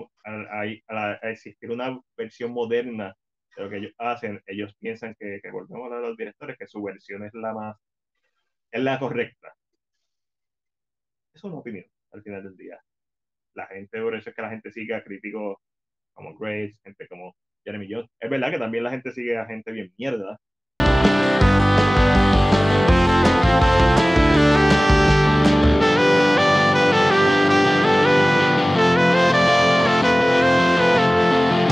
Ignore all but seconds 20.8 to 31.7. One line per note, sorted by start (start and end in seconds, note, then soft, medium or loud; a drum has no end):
20.80 21.40 C3 medium
20.80 21.40 E3 medium
20.80 21.40 G3 medium
20.80 21.20 C4 medium
20.80 21.03 D4 medium
20.80 21.40 D4 medium
20.80 21.39 E4 medium
20.80 21.40 E4 medium
20.80 21.39 G4 medium
20.86 21.01 C2 medium
20.86 kick medium
20.86 open hi-hat medium
21.02 21.40 G3 medium
21.02 21.38 D4 medium
21.02 snare loud
21.02 open hi-hat medium
21.21 21.41 C4 medium
21.21 open hi-hat medium
21.40 21.86 G1 medium
21.40 21.95 G2 loud
21.40 22.33 G2 medium
21.40 21.95 D3 loud
21.40 21.95 G3 loud
21.40 21.58 B3 medium
21.40 21.96 B3 loud
21.40 21.95 D4 loud
21.40 21.94 G4 loud
21.40 kick loud
21.40 open hi-hat medium
21.60 22.34 B3 medium
21.60 22.14 G4 medium
21.60 open hi-hat medium
21.77 22.69 B3 medium
21.77 snare loud
21.77 open hi-hat medium
21.95 22.12 G1 medium
21.95 22.88 D3 medium
21.95 22.87 G3 medium
21.95 22.88 B3 medium
21.95 22.87 D4 medium
21.95 22.31 D4 medium
21.95 22.87 G4 medium
21.95 kick medium
21.95 open hi-hat medium
21.99 22.89 G2 medium
22.15 22.30 G2 medium
22.15 22.89 G4 medium
22.15 kick medium
22.15 open hi-hat medium
22.33 22.78 G1 loud
22.33 22.88 D4 medium
22.33 kick medium
22.33 open hi-hat medium
22.51 22.87 G3 medium
22.51 22.90 A3 medium
22.51 snare loud
22.51 open hi-hat medium
22.70 22.88 B3 medium
22.70 open hi-hat medium
22.87 23.33 F1 medium
22.87 23.42 F3 medium
22.87 23.80 F3 medium
22.87 23.07 C4 loud
22.87 23.43 C4 loud
22.87 24.16 F4 medium
22.87 23.42 F4 loud
22.87 23.41 A4 loud
22.87 24.16 C5 medium
22.87 25.80 A5 medium
22.87 24.16 C6 medium
22.87 kick loud
22.87 open hi-hat medium
23.07 23.24 C4 medium
23.07 23.60 A4 medium
23.07 open hi-hat medium
23.23 23.42 B3 medium
23.23 24.17 C4 medium
23.23 snare loud
23.23 clap medium
23.23 open hi-hat medium
23.42 23.58 A1 medium
23.42 23.61 C4 medium
23.42 24.17 C4 medium
23.42 23.79 F4 medium
23.42 24.16 F4 medium
23.42 24.15 A4 medium
23.42 kick medium
23.42 open hi-hat medium
23.46 24.15 F3 medium
23.61 23.77 F1 loud
23.61 24.00 C4 loud
23.61 24.17 A4 medium
23.61 kick medium
23.61 open hi-hat medium
23.72 snare soft
23.80 23.95 C2 medium
23.80 24.17 F4 medium
23.80 kick medium
23.80 open hi-hat medium
23.97 24.15 F3 medium
23.97 24.39 E4 loud
23.97 snare loud
23.97 clap medium
23.97 open hi-hat medium
24.15 24.76 D2 medium
24.15 24.32 D3 medium
24.15 24.69 D3 medium
24.15 24.70 G3 loud
24.15 24.72 D4 loud
24.15 25.80 G4 medium
24.15 24.72 A4 medium
24.15 25.81 D5 medium
24.15 25.80 D6 medium
24.15 kick medium
24.15 open hi-hat soft
24.34 25.26 D3 medium
24.34 24.58 D4 loud
24.34 open hi-hat medium
24.52 25.07 A4 medium
24.52 open hi-hat medium
24.56 25.65 G4 loud
24.70 25.62 D3 medium
24.70 25.61 G3 medium
24.70 25.62 G3 medium
24.70 25.63 D4 medium
24.70 25.64 A4 medium
24.70 snare loud
24.70 clap medium
24.70 open hi-hat medium
24.89 25.05 D2 medium
24.89 25.26 D4 medium
24.89 kick medium
24.89 open hi-hat medium
25.08 25.24 D3 loud
25.08 25.82 A4 medium
25.08 kick medium
25.08 snare medium
25.26 25.71 D2 loud
25.26 25.81 D4 medium
25.44 25.80 D3 medium
25.44 snare medium
25.44 clap medium
25.62 25.81 G3 medium
25.62 floor tom medium
25.81 26.18 G2 medium
25.81 26.17 D3 medium
25.81 26.18 F3 medium
25.81 26.18 B3 medium
25.81 26.19 D4 medium
25.81 28.73 G4 medium
25.81 26.19 G4 loud
25.81 25.99 A4 loud
25.81 31.72 F5 medium
25.81 28.73 B5 medium
25.81 31.72 D6 loud
25.97 26.39 B4 loud
26.18 26.35 G2 medium
26.18 26.35 D3 medium
26.18 26.36 F3 medium
26.18 26.37 B3 medium
26.18 26.37 D4 medium
26.18 26.37 G4 medium
26.36 26.53 G2 medium
26.36 26.54 D3 medium
26.36 26.56 F3 medium
26.36 26.55 B3 medium
26.36 26.56 D4 medium
26.36 26.56 G4 loud
26.36 26.74 D5 loud
26.55 26.90 G2 loud
26.55 26.90 D3 loud
26.55 26.92 F3 medium
26.55 26.91 B3 loud
26.55 26.92 D4 loud
26.55 26.91 G4 loud
26.74 26.94 B4 loud
26.91 27.09 G2 medium
26.91 27.09 D3 loud
26.91 27.10 F3 medium
26.91 27.10 B3 medium
26.91 27.11 D4 medium
26.91 27.10 G4 medium
26.91 27.12 A4 loud
27.10 27.27 G2 medium
27.10 27.27 D3 medium
27.10 27.29 F3 medium
27.10 27.28 B3 loud
27.10 27.29 D4 loud
27.10 27.47 G4 loud
27.10 27.28 G4 medium
27.28 27.63 G2 loud
27.28 27.64 D3 medium
27.28 27.65 F3 loud
27.28 27.65 B3 loud
27.28 27.66 D4 loud
27.28 27.65 G4 loud
27.49 27.86 G4 loud
27.64 27.82 G2 medium
27.64 27.82 D3 medium
27.64 27.83 F3 medium
27.64 27.83 B3 medium
27.64 27.84 D4 medium
27.64 27.83 G4 medium
27.83 28.01 G2 loud
27.83 28.01 D3 medium
27.83 28.03 F3 medium
27.83 28.02 B3 loud
27.83 28.04 D4 medium
27.83 28.03 G4 medium
27.83 28.07 A4 medium
28.02 28.38 G2 loud
28.02 28.39 D3 loud
28.02 28.39 F3 loud
28.02 28.39 B3 loud
28.02 28.40 D4 loud
28.02 28.40 G4 loud
28.02 28.59 B4 loud
28.39 28.56 G2 medium
28.39 28.56 D3 medium
28.39 28.58 F3 medium
28.39 28.57 B3 medium
28.39 28.58 D4 loud
28.39 28.58 G4 loud
28.57 28.74 G2 medium
28.57 28.74 D3 medium
28.57 28.75 F3 medium
28.57 28.75 B3 medium
28.57 28.75 D4 loud
28.57 28.76 G4 loud
28.74 29.11 F2 loud
28.74 29.11 C3 loud
28.74 29.12 F3 loud
28.74 29.12 A3 loud
28.74 29.12 C4 loud
28.74 29.13 F4 loud
28.74 31.67 A4 medium
28.74 28.98 A4 loud
28.74 31.67 A5 medium
28.96 29.16 B4 medium
29.11 29.29 F2 medium
29.11 29.28 C3 medium
29.11 29.30 F3 medium
29.11 29.29 A3 medium
29.11 29.30 C4 medium
29.11 29.30 F4 loud
29.11 29.32 C5 loud
29.29 29.45 F2 medium
29.29 29.46 C3 medium
29.29 29.47 F3 loud
29.29 29.47 A3 loud
29.29 29.47 C4 medium
29.29 29.48 F4 loud
29.34 29.89 D5 loud
29.47 29.83 F2 loud
29.47 29.83 C3 loud
29.47 29.84 F3 loud
29.47 29.85 A3 loud
29.47 29.85 C4 loud
29.47 29.86 F4 loud
29.84 30.00 F2 medium
29.84 30.01 C3 medium
29.84 30.02 F3 medium
29.84 30.02 A3 loud
29.84 30.02 C4 loud
29.84 30.03 F4 loud
29.84 30.03 A4 loud
30.01 30.19 F2 medium
30.01 30.19 C3 medium
30.01 30.21 F3 medium
30.01 30.20 A3 medium
30.01 30.21 C4 medium
30.01 30.21 F4 loud
30.01 30.44 B4 loud
30.20 30.57 F2 loud
30.20 30.58 C3 loud
30.20 30.59 F3 loud
30.20 30.58 A3 loud
30.20 30.58 C4 loud
30.20 30.60 F4 loud
30.42 30.81 C5 loud
30.58 30.75 F2 medium
30.58 30.75 C3 medium
30.58 30.77 F3 medium
30.58 30.76 A3 medium
30.58 30.76 C4 loud
30.58 30.77 F4 medium
30.76 30.94 F2 medium
30.76 30.94 C3 medium
30.76 30.95 F3 medium
30.76 30.95 A3 loud
30.76 30.95 C4 loud
30.76 30.96 F4 medium
30.76 31.00 B4 medium
30.95 31.30 F2 loud
30.95 31.30 C3 loud
30.95 31.32 F3 loud
30.95 31.31 A3 loud
30.95 31.31 C4 loud
30.95 31.33 F4 loud
30.95 31.53 A4 medium
31.31 31.49 F2 medium
31.31 31.50 C3 medium
31.31 31.50 F3 medium
31.31 31.50 A3 medium
31.31 31.50 C4 loud
31.31 31.52 F4 loud
31.50 31.67 F2 medium
31.50 31.68 C3 medium
31.50 31.68 F3 medium
31.50 31.69 A3 medium
31.50 31.69 C4 medium
31.50 31.69 F4 medium
31.67 31.72 G2 medium
31.67 31.72 D3 loud
31.67 31.72 F3 loud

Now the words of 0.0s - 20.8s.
al, al, existir una versión moderna de lo que ellos hacen, ellos piensan que, que volvemos a los directores, que su versión es la más, es la correcta. Es una opinión al final del día. La gente, por eso es que la gente sigue a críticos como Grace, gente como Jeremy Jones. Es verdad que también la gente sigue a gente bien mierda,